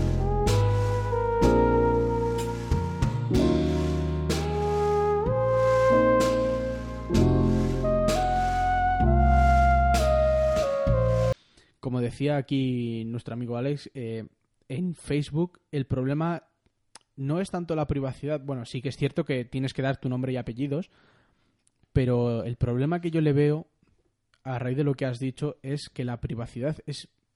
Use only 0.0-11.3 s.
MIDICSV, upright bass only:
0, 0, Header, 1, 3, 480
1, 0, Start_track
1, 0, Tempo, 953895
1, 1688, Time_signature, 4, 2, 24, 8
1, 3127, Tempo, 933126
1, 5756, End_track
2, 0, Start_track
2, 0, Title_t, "Upright bass"
2, 0, Program_c, 0, 32
2, 0, Note_on_c, 0, 29, 67
2, 219, Note_off_c, 0, 29, 0
2, 232, Note_on_c, 0, 32, 59
2, 697, Note_off_c, 0, 32, 0
2, 711, Note_on_c, 0, 34, 62
2, 1341, Note_off_c, 0, 34, 0
2, 1361, Note_on_c, 0, 41, 46
2, 1513, Note_off_c, 0, 41, 0
2, 1517, Note_on_c, 0, 46, 53
2, 1671, Note_off_c, 0, 46, 0
2, 1678, Note_on_c, 0, 39, 62
2, 2624, Note_off_c, 0, 39, 0
2, 2646, Note_on_c, 0, 34, 63
2, 3587, Note_off_c, 0, 34, 0
2, 3603, Note_on_c, 0, 29, 64
2, 4541, Note_off_c, 0, 29, 0
2, 4560, Note_on_c, 0, 36, 67
2, 5343, Note_off_c, 0, 36, 0
2, 5520, Note_on_c, 0, 34, 70
2, 5756, Note_off_c, 0, 34, 0
2, 5756, End_track
3, 0, Start_track
3, 0, Title_t, "Muted upright bass strokes"
3, 5366, Note_on_c, 9, 29, 33
3, 5418, Note_off_c, 9, 29, 0
3, 5756, End_track
0, 0, End_of_file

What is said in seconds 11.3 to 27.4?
como decía aquí nuestro amigo Alex, eh, en Facebook el problema no es tanto la privacidad, bueno, sí que es cierto que tienes que dar tu nombre y apellidos, pero el problema que yo le veo a raíz de lo que has dicho es que la privacidad es